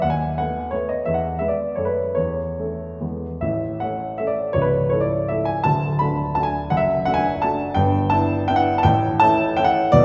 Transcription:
0.02 0.37 D#2 medium
0.02 0.11 F#5 medium
0.10 0.37 G#5 medium
0.38 0.70 A3 soft
0.38 0.71 B3 soft
0.38 0.71 B4 soft
0.38 0.73 F#5 medium
0.71 1.03 A3 soft
0.71 1.04 B3 soft
0.71 1.03 B4 soft
0.71 0.89 C#5 medium
0.89 1.06 D#5 medium
1.05 1.40 E2 medium
1.05 1.14 E5 medium
1.14 1.41 F#5 medium
1.39 1.74 G#3 soft
1.39 1.74 B3 soft
1.39 1.75 B4 soft
1.39 1.49 E5 medium
1.48 1.77 D5 medium
1.75 2.16 F#2 soft
1.75 2.13 A3 soft
1.75 2.13 C#4 soft
1.75 2.13 A4 soft
1.75 1.86 C#5 medium
1.85 2.16 B4 medium
2.15 2.58 E2 medium
2.15 3.01 C#5 medium
2.59 2.98 A3 soft
2.59 2.99 C#4 soft
2.59 2.99 A4 soft
3.00 3.41 E2 soft
3.00 3.38 G#3 soft
3.00 3.38 B3 soft
3.00 3.39 B4 soft
3.41 4.52 A1 medium
3.41 4.52 A2 medium
3.41 3.82 E5 medium
3.80 4.16 A3 soft
3.80 4.17 C#4 soft
3.80 4.17 A4 soft
3.80 4.20 F#5 medium
4.18 4.51 A3 soft
4.18 4.51 C#4 soft
4.18 4.52 A4 soft
4.18 4.28 E5 medium
4.27 4.54 D5 medium
4.53 5.60 C#1 medium
4.53 5.60 C#2 medium
4.53 4.63 C#5 medium
4.62 4.91 B4 medium
4.90 5.26 A3 soft
4.90 5.26 E4 soft
4.90 5.26 A4 soft
4.90 5.00 C#5 medium
5.01 5.29 D5 medium
5.28 5.61 A3 soft
5.28 5.61 E4 soft
5.28 5.61 A4 soft
5.28 5.46 E5 medium
5.45 5.63 G#5 medium
5.64 6.68 D1 medium
5.64 6.68 D2 medium
5.64 6.00 A5 loud
5.99 6.33 A3 soft
5.99 6.33 D4 soft
5.99 6.34 F#4 soft
5.99 6.36 B5 medium
6.35 6.67 A3 soft
6.35 6.68 D4 soft
6.35 6.68 F#4 soft
6.35 6.45 A5 medium
6.43 6.70 G#5 medium
6.70 7.72 F#1 medium
6.70 7.72 F#2 medium
6.70 6.79 F#5 loud
6.77 7.05 E5 loud
7.05 7.38 A3 soft
7.05 7.39 D4 medium
7.05 7.39 F#4 medium
7.05 7.15 F#5 loud
7.14 7.41 G#5 loud
7.42 7.73 A3 medium
7.42 7.73 D4 soft
7.42 7.73 F#4 medium
7.42 7.75 A5 loud
7.74 8.81 G1 medium
7.74 8.81 G2 medium
7.74 8.11 G5 loud
8.10 8.45 B3 medium
8.10 8.46 D4 medium
8.10 8.45 E4 medium
8.10 8.48 A5 loud
8.48 8.81 B3 medium
8.48 8.81 D4 medium
8.48 8.81 E4 medium
8.48 8.57 G5 loud
8.56 8.77 F#5 loud
8.78 8.84 A5 loud
8.83 9.90 A1 medium
8.83 9.90 A2 medium
8.83 9.19 G5 loud
9.20 9.55 A3 medium
9.20 9.54 C#4 medium
9.20 9.55 E4 medium
9.20 9.57 A5 loud
9.57 9.90 A3 medium
9.57 9.90 C#4 medium
9.57 9.90 E4 medium
9.57 9.66 G5 loud
9.64 9.92 F#5 loud
9.92 10.04 B1 medium
9.92 10.04 B2 medium
9.92 10.04 D5 loud

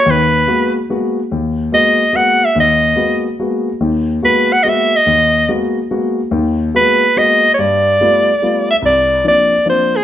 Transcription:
0.00 0.12 C#5 medium
0.06 0.42 D#2 medium
0.06 0.42 D#3 medium
0.10 0.77 B4 medium
0.47 0.76 G#3 medium
0.47 0.76 A#3 medium
0.47 0.77 B3 medium
0.47 0.77 F#4 medium
0.90 1.18 G#3 medium
0.90 1.19 A#3 medium
0.90 1.19 B3 medium
0.90 1.19 F#4 medium
1.32 1.67 D#2 medium
1.72 2.01 G#3 medium
1.72 2.01 A#3 medium
1.72 2.02 B3 medium
1.72 2.02 F#4 medium
1.72 2.17 D#5 medium
2.13 2.43 G#3 medium
2.13 2.42 A#3 medium
2.13 2.42 B3 soft
2.13 2.43 F#4 medium
2.13 2.47 F#5 medium
2.45 2.58 E5 medium
2.56 2.92 D#2 medium
2.60 3.23 D#5 medium
2.96 3.26 G#3 medium
2.96 3.26 A#3 medium
2.96 3.26 B3 medium
2.96 3.26 F#4 medium
3.39 3.68 G#3 medium
3.39 3.68 A#3 medium
3.39 3.68 B3 soft
3.39 3.69 F#4 medium
3.81 4.17 D#2 medium
3.81 4.17 D#3 medium
4.22 4.52 G#3 medium
4.22 4.52 A#3 medium
4.22 4.52 B3 medium
4.22 4.52 F#4 medium
4.22 4.54 B4 medium
4.53 4.64 F#5 loud
4.63 4.93 G#3 medium
4.63 4.94 A#3 medium
4.63 4.94 B3 soft
4.63 4.94 F#4 medium
4.63 4.70 D#5 medium
4.68 4.98 E5 medium
4.96 5.50 D#5 medium
5.06 5.43 D#2 medium
5.49 5.77 G#3 medium
5.49 5.77 A#3 medium
5.49 5.77 B3 medium
5.49 5.78 F#4 medium
5.91 6.19 G#3 medium
5.91 6.20 A#3 medium
5.91 6.19 B3 soft
5.91 6.20 F#4 medium
6.31 6.68 D#2 medium
6.31 6.68 D#3 medium
6.74 7.03 G#3 medium
6.74 7.03 A#3 medium
6.74 7.03 B3 medium
6.74 7.03 F#4 medium
6.74 7.20 B4 medium
7.16 7.45 G#3 medium
7.16 7.45 A#3 medium
7.16 7.45 B3 soft
7.16 7.45 F#4 medium
7.16 7.53 D#5 loud
7.54 7.61 C#5 medium
7.59 7.94 G2 medium
7.59 8.70 D5 loud
8.01 8.29 G3 medium
8.01 8.29 A3 medium
8.01 8.29 B3 medium
8.01 8.29 F4 medium
8.42 8.71 G3 medium
8.42 8.71 A3 soft
8.42 8.71 B3 soft
8.42 8.71 F4 medium
8.70 8.76 E5 medium
8.82 9.19 C2 medium
8.82 9.23 D5 medium
9.24 9.53 F3 medium
9.24 9.54 A#3 soft
9.24 9.54 C4 soft
9.24 9.54 D4 medium
9.24 9.65 D5 loud
9.65 9.95 F3 soft
9.65 9.95 A#3 soft
9.65 9.95 C4 medium
9.65 9.95 D4 medium
9.70 9.98 C5 medium
9.96 10.03 G#4 medium

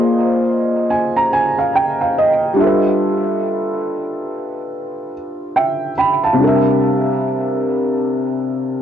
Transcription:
0.00 2.51 A#3 medium
0.00 2.53 F4 medium
0.00 2.55 G#4 medium
0.00 2.57 C5 medium
0.00 2.60 D5 soft
0.00 2.17 D#5 medium
0.00 1.58 F5 medium
0.90 1.14 G#5 medium
1.16 1.31 A#5 medium
1.33 1.56 G#5 medium
1.58 1.73 F5 medium
1.75 1.99 G5 medium
2.01 2.16 F5 medium
2.18 2.57 D#5 medium
2.54 5.90 G3 medium
2.54 5.91 D4 medium
2.59 5.93 F4 medium
2.59 5.94 A4 medium
2.59 2.66 E5 medium
2.64 5.96 B4 medium
2.64 5.12 E5 medium
5.56 5.96 E5 medium
5.56 5.95 G5 medium
5.98 6.22 G5 medium
5.98 6.22 B5 medium
6.24 6.63 F5 soft
6.24 6.63 A5 medium
6.33 8.81 C3 medium
6.33 8.81 G3 medium
6.40 8.81 D4 medium
6.40 8.81 A#4 medium
6.47 8.81 E5 medium

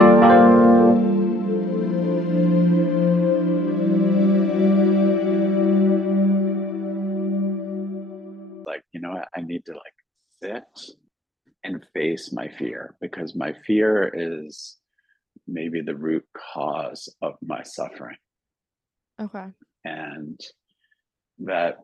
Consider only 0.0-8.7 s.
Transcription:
0.00 0.85 G3 medium
0.00 0.22 A#3 medium
0.00 0.87 A#3 medium
0.00 0.22 F4 medium
0.00 0.87 F4 medium
0.00 0.23 G4 medium
0.00 0.23 A4 medium
0.00 0.87 A4 medium
0.00 0.91 D5 loud
0.00 0.91 F5 medium
0.22 0.76 A#3 medium
0.22 0.76 F4 medium
0.22 0.77 G4 medium
0.22 0.77 A4 medium
0.22 0.29 A#4 medium
0.30 0.80 C5 medium
0.88 3.03 F3 medium
0.88 3.03 D4 medium
0.88 3.03 E4 medium
0.88 3.03 C5 medium
3.05 7.21 G3 medium
3.05 7.20 E4 medium
3.05 7.21 F#4 medium
3.05 7.20 D5 medium

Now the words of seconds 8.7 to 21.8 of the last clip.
like, you know what? I need to like sit and face my fear because my fear is maybe the root cause of my suffering. Okay. and that